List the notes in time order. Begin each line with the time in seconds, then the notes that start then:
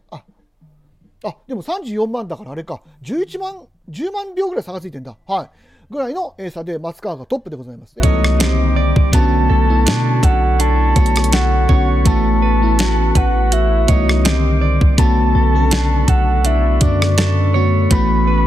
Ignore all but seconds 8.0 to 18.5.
Already playing: E3 G#3 A3 B3 C#4 F#4 B4 F#5 A5 C#6
8.02 C2 E3 A3 B3 C#4 A4 C#5 D#5, kick, closed hi-hat
8.24 cross-stick
8.39 D3 D#3 A#3 C4 G4 C5 G5 A#5 D6, snare, closed hi-hat
8.76 D5
8.96 C2, kick
9.12 B1 D3 A3 B3 C#4 F#4 A4 C#5 A5 B5 C#6, kick, closed hi-hat
9.50 B1 A4
9.68 D3 A3 B3 C#4 E4
9.86 B2 D4, snare, closed hi-hat
10.23 B1 A4 F#5, kick, closed hi-hat
10.59 D4 A5, closed hi-hat
10.95 B1 D3 A3 B3 C#4 F#4 C#5, kick, closed hi-hat
11.06 closed hi-hat
11.16 cross-stick, closed hi-hat
11.24 closed hi-hat
11.33 A4 F#5, snare, closed hi-hat
11.68 B1 D3 A3 B3 C#4 F#4 C#5, kick
12.04 A1 E3 A3 B3 C#4 F#4 F#5 A5, kick, closed hi-hat
12.42 B4
12.61 E3 A3 B3 C#4 E4
12.79 F#4, snare, closed hi-hat
13.15 A1 B4 F#5, kick, closed hi-hat
13.52 F#4 E5, closed hi-hat
13.87 C2 E3 A3 B3 C#4 F#4 C#5 D#5, kick, closed hi-hat
14.09 cross-stick
14.24 D3 D#3 A#3 C4 G4 A#4 C5 C6 D6, snare, closed hi-hat
14.61 D5
14.81 C2, kick
14.97 B1 D3 A3 B3 C#4 F#4 A4 B4 A5 B5 C#6, kick, closed hi-hat
15.35 B1 A4
15.54 C#3 A3 B3 C#4 A4
15.60 D3
15.71 D4, snare, closed hi-hat
16.08 B1 A4 F#5, kick, closed hi-hat
16.45 D4 E5, closed hi-hat
16.80 F#2 D3 A3 B3 D4 F#4 D5, kick, closed hi-hat
17.02 cross-stick
17.18 A4, snare, closed hi-hat
17.54 D3 A3 B3 C#4 F#4 C#5
17.90 A1 E3 A3 B3 C#4 F#4 F#5 B5, kick, closed hi-hat
18.27 B4